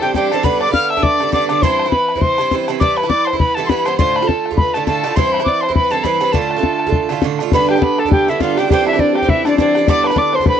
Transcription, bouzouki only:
0.03 0.14 G2 medium
0.03 0.15 E3 medium
0.03 0.16 C4 medium
0.03 0.16 D4 medium
0.15 0.31 G2 medium
0.15 0.32 E3 medium
0.15 0.33 C4 medium
0.15 0.33 D4 medium
0.32 0.42 G2 medium
0.32 0.44 E3 medium
0.32 0.45 C4 medium
0.32 0.45 D4 medium
0.43 0.67 G2 medium
0.43 0.68 D3 medium
0.43 0.68 B3 medium
0.43 0.66 D4 medium
0.68 0.98 D3 medium
0.68 0.97 B3 medium
0.68 0.96 D4 medium
0.97 1.20 D3 soft
0.97 1.21 B3 soft
0.97 1.20 D4 soft
1.20 1.31 G2 medium
1.20 1.32 D3 medium
1.20 1.33 B3 soft
1.20 1.34 D4 medium
1.32 1.48 G2 medium
1.32 1.49 D3 medium
1.32 1.50 B3 medium
1.32 1.51 D4 medium
1.49 1.62 G2 medium
1.49 1.63 D3 medium
1.49 1.63 B3 medium
1.49 1.64 D4 medium
1.63 1.86 G2 medium
1.63 1.86 E3 medium
1.63 1.86 C4 medium
1.63 1.84 E4 medium
1.86 2.16 E3 soft
1.86 2.16 C4 soft
1.86 2.14 E4 soft
2.15 2.38 E3 soft
2.15 2.39 C4 soft
2.15 2.38 E4 soft
2.38 2.51 G2 medium
2.38 2.52 E3 soft
2.38 2.52 C4 soft
2.38 2.52 E4 medium
2.52 2.67 G2 medium
2.52 2.68 E3 medium
2.52 2.69 C4 medium
2.52 2.69 E4 medium
2.68 2.79 G2 medium
2.68 2.80 E3 medium
2.68 2.82 C4 medium
2.68 2.81 E4 medium
2.80 3.04 G2 medium
2.80 3.04 E3 medium
2.80 3.04 B3 medium
2.80 3.02 E4 medium
3.03 3.35 E3 soft
3.03 3.34 B3 soft
3.03 3.32 E4 medium
3.33 3.57 E3 soft
3.33 3.57 B3 soft
3.33 3.56 E4 soft
3.57 3.68 G2 medium
3.57 3.69 E3 medium
3.57 3.70 B3 medium
3.57 3.71 E4 medium
3.69 3.84 G2 soft
3.69 3.85 E3 medium
3.69 3.86 B3 medium
3.69 3.87 E4 medium
3.85 3.98 G2 medium
3.85 3.99 E3 medium
3.85 4.00 B3 medium
3.85 4.00 E4 medium
3.99 4.22 A2 medium
3.99 4.22 D3 medium
3.99 4.23 A3 medium
3.99 4.21 F4 medium
4.22 4.53 D3 soft
4.22 4.51 A3 medium
4.22 4.49 F4 medium
4.51 4.75 D3 soft
4.51 4.75 A3 soft
4.51 4.74 F4 soft
4.75 4.86 A2 medium
4.75 4.87 D3 medium
4.75 4.88 A3 medium
4.75 4.88 F4 soft
4.87 5.02 A2 medium
4.87 5.03 D3 medium
4.87 5.04 A3 medium
4.87 5.05 F4 medium
5.04 5.16 A2 medium
5.04 5.16 D3 medium
5.04 5.18 A3 medium
5.04 5.18 F4 medium
5.16 5.40 G2 medium
5.16 5.40 E3 medium
5.16 5.40 C4 medium
5.16 5.38 E4 medium
5.40 5.70 E3 soft
5.40 5.68 C4 soft
5.40 5.67 E4 medium
5.69 5.90 E3 soft
5.69 5.92 C4 soft
5.69 5.92 E4 soft
5.90 6.02 G2 medium
5.90 6.04 E3 medium
5.90 6.04 C4 medium
5.90 6.05 E4 medium
6.04 6.19 G2 medium
6.04 6.20 E3 medium
6.04 6.21 C4 medium
6.04 6.22 E4 medium
6.20 6.33 G2 medium
6.20 6.34 E3 medium
6.20 6.34 C4 medium
6.20 6.34 E4 medium
6.33 6.57 A2 medium
6.33 6.57 D3 medium
6.33 6.57 A3 medium
6.33 6.55 F4 medium
6.56 6.89 D3 soft
6.56 6.87 A3 soft
6.56 6.85 F4 soft
6.87 7.09 D3 soft
6.87 7.10 A3 soft
6.87 7.10 F4 medium
7.09 7.21 A2 soft
7.09 7.23 D3 medium
7.09 7.24 A3 medium
7.09 7.24 F4 medium
7.23 7.39 A2 medium
7.23 7.40 D3 medium
7.23 7.41 A3 medium
7.23 7.41 F4 medium
7.40 7.53 A2 medium
7.40 7.53 D3 medium
7.40 7.54 A3 medium
7.40 7.54 F4 medium
7.53 7.76 G2 medium
7.53 7.76 D3 medium
7.53 7.76 B3 medium
7.53 7.75 D4 medium
7.76 8.08 D3 soft
7.76 8.06 B3 medium
7.76 8.05 D4 soft
8.06 8.28 D3 soft
8.06 8.29 B3 soft
8.06 8.28 D4 soft
8.28 8.39 G2 medium
8.28 8.41 D3 medium
8.28 8.42 B3 medium
8.28 8.42 D4 medium
8.41 8.56 G2 medium
8.41 8.57 D3 medium
8.41 8.58 B3 medium
8.41 8.59 D4 medium
8.57 8.70 G2 medium
8.57 8.71 D3 medium
8.57 8.71 B3 medium
8.57 8.72 D4 medium
8.72 8.94 G2 medium
8.72 8.94 E3 medium
8.72 8.94 C4 medium
8.72 8.93 D4 medium
8.94 9.24 E3 soft
8.94 9.23 C4 medium
8.94 9.21 D4 medium
9.23 9.45 E3 soft
9.23 9.46 C4 soft
9.23 9.46 D4 soft
9.46 9.58 G2 medium
9.46 9.59 E3 medium
9.46 9.59 C4 medium
9.46 9.60 D4 medium
9.59 9.74 G2 medium
9.59 9.76 E3 medium
9.59 9.76 C4 medium
9.59 9.77 D4 medium
9.76 9.87 G2 soft
9.76 9.88 E3 medium
9.76 9.89 C4 medium
9.76 9.90 D4 medium
9.88 10.11 G2 medium
9.88 10.11 D3 medium
9.88 10.12 B3 medium
9.88 10.10 D4 medium
10.11 10.42 D3 soft
10.11 10.41 B3 medium
10.11 10.40 D4 medium
10.41 10.59 D3 soft
10.41 10.59 B3 soft
10.41 10.59 D4 soft

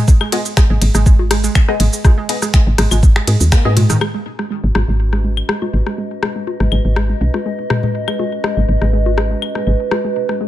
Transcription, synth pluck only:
0.21 0.26 G#3 medium
0.32 0.38 G#3 medium
0.57 0.63 G#3 medium
0.70 0.75 G#3 medium
0.95 1.00 G#3 medium
1.06 1.12 G#3 medium
1.31 1.37 G#3 medium
1.44 1.49 G#3 medium
1.68 1.74 G#3 medium
1.80 1.86 G#3 medium
2.05 2.10 G#3 medium
2.18 2.23 G#3 medium
2.42 2.47 G#3 medium
2.54 2.59 G#3 medium
2.78 2.84 G#3 medium
2.91 2.96 G#3 medium
3.16 3.21 G#3 medium
3.28 3.36 G#3 medium
3.52 3.61 A#3 medium
3.65 3.70 G#4 medium
3.77 3.85 G#3 medium
3.90 3.93 D#3 loud
4.14 4.19 G#3 medium
4.39 4.44 G#3 medium
4.50 4.56 G#3 medium
4.75 4.81 G#3 medium
4.88 4.93 G#3 medium
5.13 5.18 G#3 medium
5.24 5.30 G#3 medium
5.49 5.55 G#3 medium
5.62 5.67 G#3 medium
5.87 5.92 G#3 medium
5.98 6.04 G#3 medium
6.23 6.28 G#3 medium
6.36 6.41 G#3 medium
6.60 6.65 G#3 medium
6.72 6.78 G#3 medium
6.96 7.02 G#3 medium
7.09 7.15 G#3 medium
7.34 7.39 G#3 medium
7.46 7.51 G#3 medium
7.70 7.76 G#3 medium
7.83 7.88 G#3 medium
8.08 8.13 G#3 medium
8.19 8.25 G#3 medium
8.44 8.50 G#3 medium
8.57 8.62 G#3 medium
8.82 8.87 G#3 medium
8.93 8.99 G#3 medium
9.18 9.23 G#3 medium
9.31 9.36 G#3 medium
9.55 9.60 G#3 medium
9.67 9.73 G#3 medium
9.91 9.97 G#3 medium
10.04 10.10 G#3 medium
10.29 10.34 G#3 medium
10.41 10.46 G#3 medium

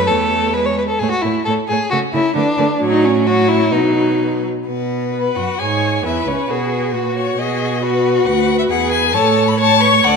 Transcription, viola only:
0.09 0.57 A3 medium
0.55 0.81 G#3 soft
1.02 1.10 A3 medium
1.24 1.32 A3 soft
1.47 1.55 A3 soft
1.71 1.79 A3 soft
1.92 2.00 A3 medium
2.14 2.22 A3 soft
2.36 2.44 A3 medium
2.59 2.67 A3 medium
2.81 3.22 F#3 medium
3.26 3.71 F#3 medium
3.73 4.46 F#3 medium
5.13 5.56 B4 soft
5.61 6.04 C#5 soft
6.05 6.52 B4 soft
6.50 6.95 G#4 medium
6.94 7.40 F#4 soft
7.38 7.82 G#4 medium
7.83 8.72 F#4 medium
8.70 9.15 G#4 medium
9.16 9.59 A4 medium
9.59 10.08 C#5 medium
10.06 10.16 D5 medium

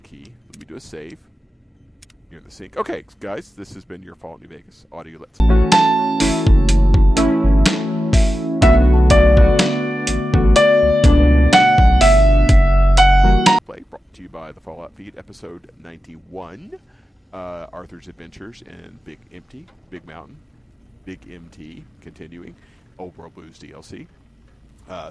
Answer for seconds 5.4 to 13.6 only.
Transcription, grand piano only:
5.40 5.71 A5 loud
5.72 8.10 A5 medium
8.62 8.73 E5 medium
9.11 10.52 D5 medium
10.56 11.56 D5 medium
11.53 12.02 F#5 loud
12.01 13.01 E5 medium
12.98 13.48 F#5 loud
13.47 13.59 A#5 loud

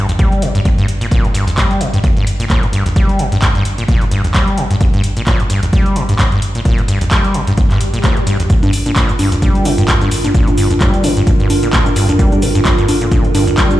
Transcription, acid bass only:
0.09 0.12 F2 loud
0.19 0.44 G3 medium
0.42 0.49 A#2 loud
0.55 0.61 G2 loud
0.65 0.70 G2 medium
0.78 0.87 G2 loud
1.01 1.07 A#2 medium
1.11 1.26 A#2 medium
1.24 1.28 F2 loud
1.34 1.45 G2 medium
1.47 1.51 F2 loud
1.57 1.82 G3 medium
1.80 1.88 A#2 loud
1.93 1.99 G2 medium
2.04 2.08 G2 medium
2.17 2.25 G2 medium
2.40 2.45 A#2 medium
2.50 2.64 A#2 loud
2.63 2.66 F2 loud
2.73 2.84 G2 medium
2.86 2.89 F2 loud
2.96 3.21 G3 medium
3.19 3.26 A#2 loud
3.32 3.38 G2 loud
3.42 3.47 G2 medium
3.55 3.64 G2 loud
3.78 3.84 A#2 medium
3.88 4.03 A#2 loud
4.01 4.05 F2 medium
4.12 4.22 G2 medium
4.25 4.28 F2 loud
4.35 4.59 G3 medium
4.58 4.65 A#2 medium
4.71 4.76 G2 loud
4.81 4.85 G2 medium
4.94 5.02 G2 loud
5.17 5.22 A#2 medium
5.27 5.41 A#2 medium
5.40 5.43 F2 loud
5.50 5.61 G2 medium
5.63 5.66 F2 loud
5.73 5.97 G3 medium
5.96 6.03 A#2 loud
6.09 6.15 G2 loud
6.19 6.23 G2 medium
6.32 6.40 G2 loud
6.55 6.61 A#2 medium
6.65 6.80 A#2 loud
6.78 6.82 F2 loud
6.88 6.99 G2 medium
7.01 7.05 F2 medium
7.11 7.36 G3 medium
7.34 7.42 A#2 loud
7.47 7.53 G2 loud
7.58 7.62 G2 medium
7.71 7.79 G2 loud
7.94 7.99 A#2 medium
8.04 8.18 A#2 loud
8.17 8.20 F2 medium
8.27 8.38 G2 medium
8.40 8.43 F2 medium
8.50 8.54 G2 medium
8.63 8.71 G2 loud
8.86 8.92 A#2 medium
8.96 9.10 A#2 loud
9.09 9.12 F2 loud
9.19 9.30 G2 medium
9.32 9.36 F2 loud
9.42 9.67 G3 medium
9.65 9.72 A#2 loud
9.78 9.84 G2 loud
9.88 9.93 G2 medium
10.01 10.10 G2 loud
10.24 10.30 A#2 medium
10.35 10.49 A#2 loud
10.48 10.51 F2 loud
10.58 10.68 G2 medium
10.71 10.74 F2 loud
10.81 11.05 G3 medium
11.04 11.11 A#2 medium
11.17 11.22 G2 loud
11.27 11.31 G2 medium
11.40 11.48 G2 loud
11.63 11.69 A#2 medium
11.73 11.88 A#2 loud
11.86 11.89 F2 loud
11.96 12.07 G2 medium
12.09 12.12 F2 loud
12.19 12.44 G3 medium
12.42 12.49 A#2 loud
12.55 12.61 G2 loud
12.65 12.70 G2 medium
12.78 12.87 G2 loud
13.01 13.07 A#2 medium
13.11 13.26 A#2 loud
13.24 13.28 F2 medium
13.34 13.45 G2 medium
13.47 13.51 F2 loud
13.58 13.80 G3 medium

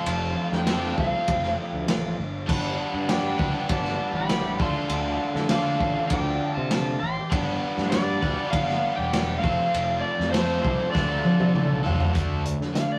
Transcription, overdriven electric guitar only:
0.00 0.65 F3 medium
0.00 0.65 A3 loud
0.00 0.65 C4 loud
0.00 0.66 F4 medium
0.00 0.66 A4 loud
0.67 2.16 F3 medium
0.67 2.17 A3 medium
0.67 2.17 C4 medium
0.67 2.17 F4 medium
0.67 2.18 A4 medium
2.47 3.37 G3 medium
2.47 3.38 B3 medium
2.47 3.40 D4 medium
2.47 3.37 B4 loud
3.38 4.59 G3 medium
3.38 4.58 B3 medium
3.38 4.59 D4 medium
3.38 4.58 B4 medium
4.59 5.48 D3 loud
4.59 5.50 D4 loud
4.59 5.49 F4 loud
4.59 5.49 A4 medium
5.50 6.99 D3 medium
5.50 7.00 D4 medium
5.50 7.00 F4 medium
5.50 7.01 A4 medium
7.30 8.20 G3 medium
7.30 8.21 B3 medium
7.30 8.20 D4 medium
7.30 8.21 B4 medium
8.22 9.42 G3 medium
8.22 9.42 B3 medium
8.22 9.42 D4 medium
8.22 9.41 B4 medium
9.42 10.32 F3 medium
9.42 10.32 A3 medium
9.42 10.32 C4 medium
9.42 10.32 F4 medium
9.42 10.33 A4 medium
10.33 10.92 F3 medium
10.33 10.92 A3 medium
10.33 10.93 C4 medium
10.33 10.93 F4 medium
10.33 10.93 A4 medium
10.94 11.83 D3 medium
10.94 11.83 D4 loud
10.94 11.83 F4 loud
10.94 11.83 A4 medium
11.84 12.12 D3 medium
11.84 12.12 D4 medium
11.84 12.13 F4 medium
11.84 12.13 A4 medium
12.13 12.42 D3 medium
12.13 12.43 A3 medium
12.13 12.43 D4 medium
12.44 12.72 D3 medium
12.44 12.72 A3 medium
12.74 12.98 D3 medium
12.74 12.98 A3 medium

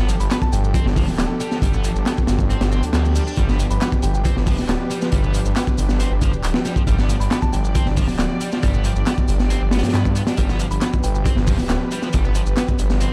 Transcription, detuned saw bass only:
0.00 0.13 G1 loud
0.20 0.27 G1 loud
0.53 0.74 G1 loud
0.74 0.83 G1 soft
0.85 1.07 G1 loud
1.08 1.16 D1 soft
1.18 1.25 D1 medium
1.62 1.88 G1 loud
1.95 2.02 G1 loud
2.28 2.54 G1 loud
2.61 2.82 G1 loud
2.83 2.91 D2 soft
2.94 3.20 D2 loud
3.37 3.64 G1 loud
3.70 3.77 G1 loud
4.03 4.25 G1 loud
4.25 4.34 G1 soft
4.36 4.57 G1 loud
4.58 4.67 D1 soft
4.69 4.76 D1 medium
5.12 5.39 G1 loud
5.46 5.52 G1 loud
5.78 6.04 G1 loud
6.11 6.32 G1 loud
6.33 6.42 D1 soft
6.44 6.51 D1 medium
6.87 7.14 G1 loud
7.20 7.27 G1 loud
7.53 7.75 G1 loud
7.75 7.84 G1 soft
7.86 8.07 G1 loud
8.08 8.17 D1 soft
8.19 8.26 D1 medium
8.63 8.89 G1 loud
8.96 9.02 G1 loud
9.28 9.55 G1 loud
9.61 9.83 G1 medium
9.83 9.92 G2 soft
9.94 10.20 G2 loud
10.38 10.64 G1 loud
10.71 10.78 G1 loud
11.04 11.25 G1 loud
11.26 11.35 G1 soft
11.37 11.58 G1 loud
11.59 11.67 D1 soft
11.69 11.76 D1 medium
12.14 12.40 G1 loud
12.46 12.53 G1 loud
12.79 13.05 G1 loud

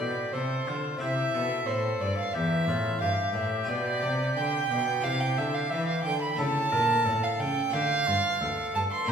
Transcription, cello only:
0.00 0.32 B2 medium
0.34 0.67 C3 medium
0.67 1.00 D3 soft
1.01 1.33 C3 medium
1.34 1.67 B2 medium
1.67 2.00 A2 medium
2.00 2.33 G2 medium
2.34 2.69 E2 medium
2.68 3.00 A2 medium
3.01 3.36 G2 medium
3.34 3.67 A2 medium
3.67 4.03 B2 medium
4.02 4.36 C3 medium
4.37 4.70 D3 medium
4.70 5.06 B2 medium
5.04 5.40 C3 medium
5.38 5.71 D3 medium
5.72 6.05 E3 medium
6.06 6.38 D3 soft
6.39 6.70 C#3 medium
6.73 7.04 A#2 medium
7.07 7.38 A2 medium
7.40 7.72 C#3 medium
7.74 8.05 D3 medium
8.08 8.39 G2 medium
8.41 8.72 D2 medium
8.75 9.06 G2 medium

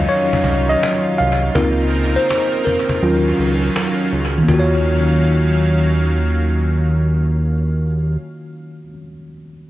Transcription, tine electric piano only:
0.00 1.52 F#3 medium
0.00 1.52 C#4 medium
0.00 1.52 F4 medium
0.00 0.08 C#5 medium
0.00 0.69 D#5 loud
0.00 1.18 F5 loud
0.08 0.71 C#5 loud
0.69 1.20 D#5 loud
1.18 1.56 F5 medium
1.55 2.98 A#3 medium
1.55 2.98 C4 soft
1.55 2.98 D#4 soft
1.55 2.99 F4 medium
1.55 2.18 A#4 medium
2.16 2.67 C5 loud
2.65 4.08 A#4 medium
3.02 4.45 F#3 medium
3.02 4.45 C#4 medium
3.02 4.45 F4 medium
4.38 8.82 D#3 medium
4.43 8.84 A#3 medium
4.48 8.87 F4 medium
4.54 8.90 F#4 medium
4.60 8.93 C#5 medium

